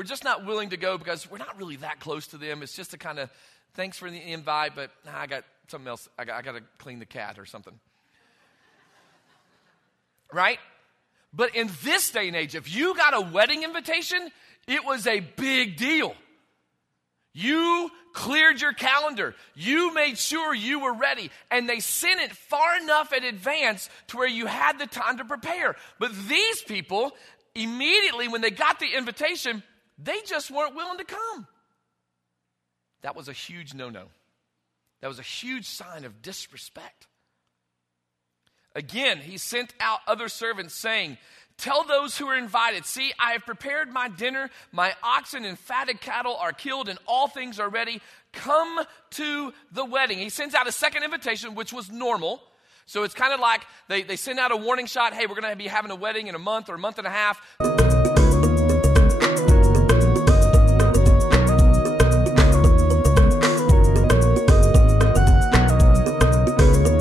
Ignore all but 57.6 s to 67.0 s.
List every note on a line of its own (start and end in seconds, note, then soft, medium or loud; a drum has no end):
57.60 58.16 C#3 medium
57.60 58.13 B3 medium
57.60 58.15 D#4 medium
57.60 58.16 D#4 medium
57.60 58.14 A#4 medium
57.60 58.15 A#4 medium
57.60 58.16 C#5 medium
57.60 58.20 D#5 loud
57.60 downlifter medium
57.64 57.72 G#4 medium
57.64 shaker medium
57.78 58.01 B1 medium
57.78 57.86 A#4 medium
57.78 cross-stick loud
57.78 shaker medium
57.90 shaker medium
58.05 58.12 F#4 medium
58.05 shaker medium
58.14 58.43 C#2 loud
58.14 61.29 D#3 medium
58.14 59.45 B3 medium
58.14 59.47 B3 medium
58.14 59.45 D#4 medium
58.14 59.47 F4 medium
58.14 59.46 F4 medium
58.14 58.25 G#4 medium
58.14 kick medium
58.14 cross-stick medium
58.14 open hi-hat medium
58.14 shaker medium
58.18 58.32 B4 loud
58.18 59.47 C#5 medium
58.31 59.19 C#5 loud
58.31 shaker medium
58.43 58.78 D#2 loud
58.43 58.51 A#4 medium
58.43 shaker medium
58.57 shaker medium
58.69 58.78 G#4 medium
58.69 shaker medium
58.84 59.06 C#2 medium
58.84 58.91 A#4 medium
58.84 shaker loud
58.96 59.04 G#4 medium
58.96 kick medium
58.96 cross-stick loud
58.96 shaker medium
59.10 shaker medium
59.22 59.30 A#4 medium
59.22 59.40 C#5 medium
59.22 clap medium
59.22 shaker medium
59.37 59.49 B4 medium
59.37 shaker loud
59.46 59.83 F#1 loud
59.46 61.28 A#3 medium
59.46 61.29 D#4 medium
59.46 61.31 F#4 medium
59.46 61.29 F#4 medium
59.46 62.35 A#4 medium
59.46 kick loud
59.46 shaker medium
59.50 59.87 A#4 loud
59.50 61.30 C#5 medium
59.63 shaker medium
59.75 59.83 G#4 medium
59.75 shaker medium
59.89 60.11 A#1 medium
59.89 59.97 A#4 medium
59.89 60.31 C#5 loud
59.89 cross-stick loud
59.89 shaker medium
60.01 shaker medium
60.16 60.23 F#4 medium
60.16 shaker medium
60.27 60.50 F#1 medium
60.27 60.36 G#4 medium
60.27 60.81 D#5 loud
60.27 kick loud
60.27 cross-stick medium
60.27 open hi-hat medium
60.27 shaker medium
60.42 shaker medium
60.53 60.88 G#1 loud
60.53 60.62 A#4 medium
60.53 kick loud
60.53 shaker medium
60.68 shaker medium
60.80 60.88 G#4 medium
60.80 60.88 D#5 loud
60.80 cross-stick medium
60.80 shaker medium
60.94 61.17 F#1 medium
60.94 61.02 A#4 medium
60.94 61.50 C#5 loud
60.94 shaker medium
61.06 61.14 G#4 medium
61.06 kick medium
61.06 shaker medium
61.20 shaker medium
61.30 61.77 B1 loud
61.30 62.37 C#3 medium
61.30 62.34 B3 medium
61.30 62.35 D#4 medium
61.30 62.37 D#4 medium
61.30 61.41 A#4 medium
61.30 62.36 A#4 medium
61.30 cross-stick medium
61.30 clap medium
61.30 shaker medium
61.35 62.37 C#5 medium
61.47 62.39 D#5 loud
61.47 shaker loud
61.59 kick loud
61.59 shaker medium
61.74 shaker medium
61.85 61.93 G#4 medium
61.85 shaker medium
62.00 62.22 B1 medium
62.00 62.07 A#4 medium
62.00 cross-stick loud
62.00 shaker medium
62.12 shaker medium
62.26 62.33 F#4 medium
62.26 shaker medium
62.35 62.64 C#2 medium
62.35 65.51 D#3 medium
62.35 63.65 B3 medium
62.35 63.68 B3 medium
62.35 63.66 D#4 medium
62.35 63.68 F4 medium
62.35 63.67 F4 medium
62.35 62.46 G#4 medium
62.35 kick loud
62.35 cross-stick loud
62.35 clap medium
62.35 open hi-hat medium
62.35 shaker medium
62.39 63.68 C#5 medium
62.39 62.55 D#5 medium
62.52 63.44 C#5 loud
62.52 shaker medium
62.64 62.98 D#2 loud
62.64 62.72 A#4 medium
62.64 kick loud
62.64 shaker medium
62.78 shaker medium
62.90 62.98 B4 medium
62.90 shaker medium
63.05 63.27 C#2 medium
63.05 63.12 A#4 medium
63.05 shaker loud
63.17 63.25 B4 medium
63.17 kick medium
63.17 cross-stick loud
63.17 shaker medium
63.31 shaker medium
63.43 63.51 C#5 medium
63.43 63.57 C#5 medium
63.43 cross-stick medium
63.43 clap medium
63.43 open hi-hat medium
63.43 shaker medium
63.57 63.73 B4 medium
63.57 shaker medium
63.67 64.04 F#1 loud
63.67 65.49 A#3 medium
63.67 65.50 D#4 medium
63.67 65.52 F#4 medium
63.67 65.50 F#4 medium
63.67 66.56 A#4 medium
63.67 kick loud
63.67 shaker medium
63.71 64.03 A#4 medium
63.71 65.51 C#5 medium
63.84 shaker medium
63.96 64.04 G#4 medium
63.96 shaker medium
64.04 64.13 D#5 medium
64.10 64.32 A#1 medium
64.10 64.18 A#4 medium
64.10 64.51 C#5 loud
64.10 cross-stick loud
64.10 shaker medium
64.22 shaker medium
64.36 64.44 F#4 medium
64.36 shaker medium
64.48 64.71 F#1 medium
64.48 64.57 G#4 medium
64.48 65.02 D#5 loud
64.48 kick loud
64.48 cross-stick medium
64.48 open hi-hat medium
64.48 shaker medium
64.63 shaker medium
64.74 65.09 G#1 loud
64.74 64.83 A#4 medium
64.74 kick loud
64.74 shaker medium
64.89 shaker medium
65.01 65.09 G#4 medium
65.01 65.15 D#5 loud
65.01 cross-stick medium
65.01 shaker medium
65.15 65.38 F#1 medium
65.15 65.23 A#4 medium
65.15 65.71 F#5 loud
65.15 shaker medium
65.27 65.35 G#4 medium
65.27 kick medium
65.27 shaker medium
65.42 shaker medium
65.51 65.98 B1 loud
65.51 66.58 C#3 medium
65.51 66.55 B3 medium
65.51 65.60 D4 soft
65.51 66.58 D#4 medium
65.51 65.62 A#4 medium
65.51 66.57 A#4 medium
65.51 cross-stick medium
65.51 clap medium
65.51 shaker medium
65.56 66.57 D#4 medium
65.56 66.58 C#5 medium
65.68 66.60 D#5 loud
65.68 shaker loud
65.80 kick loud
65.80 shaker medium
65.95 shaker medium
66.06 66.14 G#4 medium
66.06 shaker medium
66.21 66.43 B1 medium
66.21 66.28 A#4 medium
66.21 cross-stick loud
66.21 shaker medium
66.33 shaker medium
66.47 66.55 F#4 medium
66.47 shaker medium
66.57 66.85 C#2 loud
66.57 67.01 D#3 medium
66.57 67.01 B3 medium
66.57 67.01 D#4 medium
66.57 67.01 F4 medium
66.57 66.68 G#4 medium
66.57 66.76 B4 medium
66.57 kick medium
66.57 cross-stick medium
66.57 open hi-hat medium
66.57 shaker medium
66.62 67.01 C#5 medium
66.73 67.01 C#5 loud
66.73 shaker medium
66.85 67.01 D#2 loud
66.85 66.93 A#4 medium
66.85 shaker medium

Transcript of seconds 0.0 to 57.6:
just not willing to go because we're not really that close to them. It's just a kind of, thanks for the invite, but nah, I got something else. I got, I got to clean the cat or something. right? But in this day and age, if you got a wedding invitation, it was a big deal. You cleared your calendar. You made sure you were ready. And they sent it far enough in advance to where you had the time to prepare. But these people, immediately when they got the invitation, they just weren't willing to come. That was a huge no no. That was a huge sign of disrespect. Again, he sent out other servants saying, Tell those who are invited, see, I have prepared my dinner. My oxen and fatted cattle are killed, and all things are ready. Come to the wedding. He sends out a second invitation, which was normal. So it's kind of like they, they send out a warning shot hey, we're going to be having a wedding in a month or a month and a half.